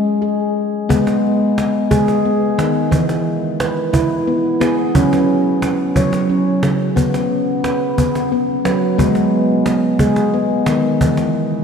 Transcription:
0.00 0.14 G#3 medium
0.22 0.90 G#4 medium
0.89 1.67 G#3 medium
0.89 1.57 B3 medium
0.89 cajon bass medium
1.07 cajon slap soft
1.58 cajon slap soft
1.91 2.42 G#3 medium
1.91 2.25 G#4 medium
1.91 cajon bass soft
2.08 cajon slap soft
2.25 2.93 B3 medium
2.58 2.84 D#3 medium
2.58 cajon slap soft
2.75 cajon slap soft
2.91 3.69 E3 medium
2.91 cajon bass medium
3.09 cajon slap soft
3.60 4.28 B4 medium
3.60 cajon slap medium
3.93 4.45 E4 medium
3.93 cajon bass medium
4.27 4.59 B3 medium
4.61 4.87 B3 medium
4.61 4.95 G#4 medium
4.61 cajon slap medium
4.78 cajon slap soft
4.95 5.72 F#3 medium
4.95 5.63 C#4 medium
4.95 cajon bass medium
5.13 cajon slap soft
5.62 cajon slap medium
5.96 6.47 F#3 medium
5.96 6.30 C#5 medium
5.96 cajon bass medium
6.13 cajon slap soft
6.30 6.97 C#4 medium
6.63 6.89 C#3 medium
6.63 cajon slap medium
6.96 7.73 B3 medium
6.96 cajon bass soft
7.14 cajon slap soft
7.64 8.32 B4 medium
7.64 cajon slap soft
7.81 cajon slap soft
7.98 8.31 B3 medium
7.98 cajon bass soft
8.15 cajon slap soft
8.32 8.66 B3 medium
8.32 cajon slap soft
8.65 8.91 F#3 medium
8.65 8.99 B4 medium
8.65 cajon slap soft
8.98 9.75 G#3 medium
8.98 9.66 B3 medium
8.98 cajon bass medium
9.15 cajon slap soft
9.66 cajon slap soft
9.99 10.51 G#3 medium
9.99 10.34 G#4 medium
9.99 cajon bass soft
10.16 cajon slap soft
10.34 11.01 B3 medium
10.66 10.93 D#3 medium
10.66 cajon slap medium
10.83 cajon slap soft
11.01 11.63 E3 medium
11.01 cajon bass medium
11.17 cajon slap soft

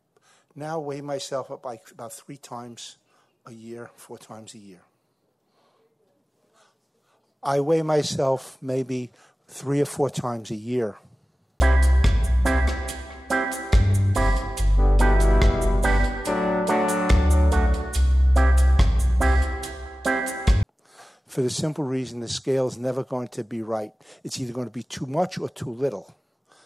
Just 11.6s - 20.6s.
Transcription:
11.60 12.01 C2 loud
11.60 11.74 C4 medium
11.60 11.74 E4 loud
11.60 11.74 G4 medium
11.60 closed hi-hat medium
11.60 cabasa soft
11.82 closed hi-hat medium
11.82 cabasa medium
12.04 12.24 A1 loud
12.04 kick loud
12.04 cross-stick loud
12.04 closed hi-hat medium
12.24 12.46 B1 medium
12.24 cabasa soft
12.45 12.67 C2 medium
12.45 12.58 C4 medium
12.45 12.58 E4 medium
12.45 12.58 G4 medium
12.45 closed hi-hat medium
12.45 cabasa medium
12.67 cross-stick medium
12.67 closed hi-hat medium
12.88 closed hi-hat medium
12.88 cabasa medium
13.30 13.43 C4 medium
13.30 13.43 E4 medium
13.30 13.43 G4 medium
13.30 closed hi-hat medium
13.30 cabasa medium
13.52 closed hi-hat medium
13.52 cabasa medium
13.72 14.12 G2 medium
13.72 kick loud
13.72 cross-stick loud
13.72 closed hi-hat medium
13.94 cabasa medium
14.15 14.36 F#1 medium
14.15 14.28 C4 medium
14.15 14.28 E4 medium
14.15 14.28 G4 medium
14.15 open hi-hat medium
14.15 cabasa medium
14.36 closed hi-hat medium
14.57 15.38 G1 loud
14.57 closed hi-hat medium
14.57 cabasa medium
14.77 14.95 D3 medium
14.77 14.95 B3 medium
14.77 14.95 G4 medium
14.99 15.80 B2 medium
14.99 15.79 G3 medium
14.99 15.12 B3 medium
14.99 15.12 D4 medium
14.99 15.80 E4 medium
14.99 15.12 G4 medium
14.99 closed hi-hat medium
14.99 cabasa soft
15.20 closed hi-hat medium
15.20 cabasa medium
15.42 15.62 E1 medium
15.42 kick medium
15.42 cross-stick loud
15.42 closed hi-hat medium
15.62 15.83 F#1 medium
15.62 cabasa medium
15.83 16.04 G1 medium
15.83 15.96 B3 medium
15.83 15.96 D4 medium
15.83 15.96 G4 medium
15.83 open hi-hat medium
15.83 cabasa medium
16.04 closed hi-hat medium
16.25 16.60 A2 medium
16.25 16.60 F#3 medium
16.25 16.60 D4 medium
16.25 closed hi-hat medium
16.25 cabasa medium
16.67 17.48 A2 medium
16.67 17.48 F#3 medium
16.67 16.81 A3 medium
16.67 17.48 D4 loud
16.67 16.81 D4 medium
16.67 16.81 F#4 medium
16.67 closed hi-hat medium
16.67 cabasa medium
16.88 closed hi-hat medium
16.88 cabasa medium
17.09 17.50 D2 medium
17.09 kick loud
17.09 cross-stick loud
17.09 closed hi-hat medium
17.31 cabasa medium
17.52 17.73 B1 medium
17.52 17.64 A3 medium
17.52 17.65 D4 medium
17.52 17.65 F#4 medium
17.52 closed hi-hat medium
17.52 cabasa medium
17.74 closed hi-hat medium
17.94 18.75 C2 loud
17.94 closed hi-hat medium
17.94 cabasa medium
18.36 18.49 C4 medium
18.36 18.49 E4 medium
18.36 18.49 G4 medium
18.36 closed hi-hat medium
18.36 cabasa soft
18.58 closed hi-hat medium
18.58 cabasa medium
18.79 18.99 A1 medium
18.79 kick medium
18.79 cross-stick medium
18.79 closed hi-hat medium
19.00 19.20 B1 medium
19.00 cabasa medium
19.20 19.42 C2 medium
19.20 19.33 C4 medium
19.20 19.33 E4 medium
19.20 19.34 G4 medium
19.20 open hi-hat medium
19.20 cabasa medium
19.42 closed hi-hat soft
19.63 closed hi-hat medium
19.63 cabasa medium
20.05 20.18 C4 medium
20.05 20.18 E4 medium
20.05 20.18 G4 medium
20.05 closed hi-hat medium
20.05 cabasa soft
20.26 closed hi-hat medium
20.26 cabasa medium
20.47 20.63 G2 medium
20.47 kick loud
20.47 cross-stick loud
20.47 closed hi-hat medium

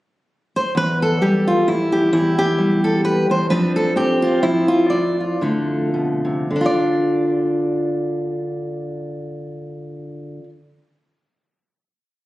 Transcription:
0.56 0.77 C5 medium
0.75 1.66 E2 medium
0.75 1.02 B4 medium
1.02 1.67 A4 medium
1.21 2.11 G3 medium
1.21 1.47 G4 medium
1.48 1.67 F4 medium
1.67 2.11 E2 medium
1.67 2.12 E4 medium
1.92 2.37 G4 medium
2.13 3.28 E2 medium
2.13 2.84 E4 medium
2.39 3.30 G4 medium
2.58 3.48 G3 medium
2.84 3.04 A4 medium
3.05 3.30 B4 medium
3.30 3.50 E2 medium
3.30 3.50 C5 medium
3.50 4.43 F3 medium
3.50 3.95 C4 soft
3.50 4.22 D4 soft
3.50 3.76 B4 medium
3.76 3.96 A4 medium
3.96 4.93 C4 medium
3.96 4.42 G4 medium
4.22 4.67 F4 medium
4.43 5.41 F3 medium
4.43 5.19 E4 medium
4.68 5.19 F4 medium
4.90 6.48 F2 medium
4.90 5.41 D5 medium
5.20 6.48 F4 soft
5.41 6.49 D3 medium
5.41 6.48 A3 soft
5.94 6.24 B2 medium
6.25 6.50 C3 medium
6.51 10.38 D3 medium
6.56 10.43 D4 medium
6.61 10.48 F4 medium
6.66 10.49 D5 medium

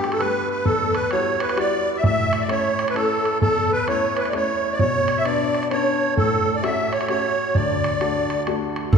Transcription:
0.00 0.62 G2 medium
0.00 0.18 G3 soft
0.00 0.18 A3 soft
0.00 0.19 B3 medium
0.00 0.13 G4 medium
0.00 bodhran medium
0.12 0.21 A4 medium
0.12 bodhran medium
0.19 0.64 G3 soft
0.19 0.65 A3 soft
0.19 0.65 B3 medium
0.19 0.49 B4 medium
0.19 bodhran medium
0.50 0.65 B4 medium
0.65 1.99 E2 medium
0.65 0.95 A4 medium
0.65 bodhran medium
0.94 1.10 B4 medium
0.94 bodhran medium
1.11 1.55 G3 soft
1.11 1.55 E4 soft
1.11 1.56 F#4 medium
1.11 1.41 C#5 medium
1.11 bodhran medium
1.40 1.58 B4 medium
1.40 bodhran medium
1.49 bodhran medium
1.56 2.01 G3 medium
1.56 2.02 E4 soft
1.56 2.02 F#4 medium
1.56 1.97 D5 loud
1.56 bodhran medium
1.97 2.03 E5 medium
2.04 3.37 A2 medium
2.04 2.43 E5 loud
2.04 bodhran medium
2.33 bodhran medium
2.41 2.50 D5 medium
2.48 2.93 A3 soft
2.48 2.93 C#4 soft
2.48 2.94 E4 medium
2.48 2.88 C#5 medium
2.48 bodhran medium
2.79 bodhran medium
2.88 2.95 B4 medium
2.88 bodhran medium
2.94 3.39 A3 medium
2.94 3.40 C#4 soft
2.94 3.40 E4 soft
2.94 3.38 A4 medium
2.94 bodhran medium
3.25 bodhran soft
3.42 4.75 E2 medium
3.42 3.72 A4 loud
3.42 bodhran medium
3.72 3.87 B4 medium
3.88 4.31 A3 soft
3.88 4.32 C#4 soft
3.88 4.32 E4 medium
3.88 4.18 C#5 medium
3.88 bodhran medium
4.17 4.29 B4 medium
4.17 bodhran medium
4.25 4.34 D5 medium
4.25 bodhran soft
4.33 4.78 A3 soft
4.33 4.78 C#4 soft
4.33 4.78 E4 medium
4.33 4.73 C#5 medium
4.33 bodhran medium
4.72 4.80 D5 medium
4.79 6.13 B2 medium
4.79 5.18 C#5 medium
4.79 bodhran medium
5.08 bodhran medium
5.17 5.26 E5 medium
5.25 5.69 B3 soft
5.25 5.70 D4 medium
5.25 5.68 D5 medium
5.25 bodhran medium
5.54 bodhran medium
5.63 bodhran medium
5.71 6.16 B3 medium
5.71 6.16 C#4 soft
5.71 6.16 D4 medium
5.71 6.14 C#5 medium
5.71 bodhran medium
6.17 7.51 A2 medium
6.17 6.56 A4 medium
6.17 bodhran medium
6.55 6.63 D5 medium
6.62 7.07 A3 soft
6.62 7.07 C#4 soft
6.62 7.08 F#4 medium
6.62 6.93 E5 medium
6.62 bodhran medium
6.92 7.07 C#5 medium
6.92 bodhran medium
7.01 bodhran medium
7.08 7.53 A3 soft
7.08 7.54 C#4 soft
7.08 7.54 F#4 medium
7.08 7.56 C#5 medium
7.08 bodhran medium
7.55 8.89 D2 medium
7.55 8.43 D5 medium
7.55 bodhran medium
7.84 bodhran medium
8.01 8.45 A3 soft
8.01 8.45 D4 soft
8.01 8.45 F#4 medium
8.01 bodhran medium
8.30 bodhran medium
8.47 8.92 A3 soft
8.47 8.91 D4 soft
8.47 8.92 F#4 medium
8.47 bodhran medium
8.76 bodhran medium
8.93 8.98 D2 loud
8.93 8.98 D3 medium
8.93 8.98 A4 medium
8.93 bodhran medium

